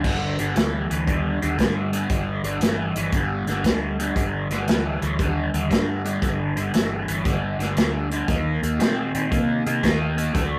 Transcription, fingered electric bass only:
0.04 0.35 G1 medium
0.40 0.54 G1 medium
0.55 0.86 D2 medium
0.90 1.05 D2 medium
1.08 1.38 D#2 medium
1.42 1.57 D#2 medium
1.59 2.04 G2 medium
2.10 2.41 G1 medium
2.43 2.59 G1 medium
2.61 2.92 G1 medium
2.96 3.11 G1 medium
3.13 3.44 G1 medium
3.47 3.62 G1 medium
3.64 4.10 D2 medium
4.16 4.47 G1 medium
4.50 4.65 G1 medium
4.67 4.98 D2 medium
5.02 5.17 D2 medium
5.19 5.50 D#2 medium
5.53 5.68 D#2 medium
5.71 6.16 G2 medium
6.23 6.53 G1 medium
6.57 6.72 G1 medium
6.74 7.04 G1 medium
7.08 7.23 G1 medium
7.25 7.56 G1 medium
7.59 7.74 G1 medium
7.76 8.22 D2 medium
8.28 8.59 D#2 medium
8.62 8.77 D#2 medium
8.79 9.10 A#2 medium
9.14 9.29 A#2 medium
9.32 9.62 C3 medium
9.66 9.81 C3 medium
9.83 10.29 D#2 medium
10.35 10.58 D2 medium

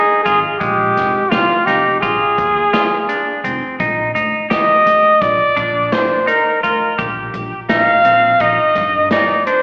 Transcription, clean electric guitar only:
0.00 0.21 D#4 medium
0.26 0.56 F4 medium
0.60 1.22 G#3 medium
1.32 1.62 F4 medium
1.67 1.98 D#4 medium
2.02 2.64 F4 medium
2.73 3.04 F4 medium
3.09 3.40 D4 medium
3.44 3.75 C4 medium
3.80 4.10 D#4 medium
4.15 4.46 D#4 medium
4.50 5.12 G4 medium
5.57 6.18 D4 medium
6.27 6.58 D#4 medium
6.63 6.94 F4 medium
6.98 7.60 G4 medium
7.70 8.00 D#4 medium
8.05 8.35 C4 medium
8.41 9.02 D#4 medium
9.12 9.42 D#4 medium
9.47 9.63 D4 medium

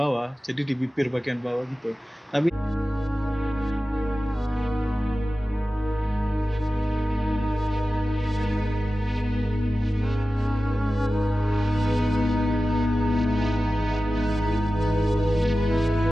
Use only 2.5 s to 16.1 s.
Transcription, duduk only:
2.50 4.38 C#4 medium
4.37 5.22 B3 medium
5.48 6.57 D#4 medium
6.61 8.81 D#4 medium
9.98 11.13 C#4 medium
11.12 13.39 D#4 medium
13.39 15.35 D#4 medium
15.66 16.11 E4 loud

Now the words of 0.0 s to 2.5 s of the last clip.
bawah jadi di bibir bagian bawah gitu. Tapi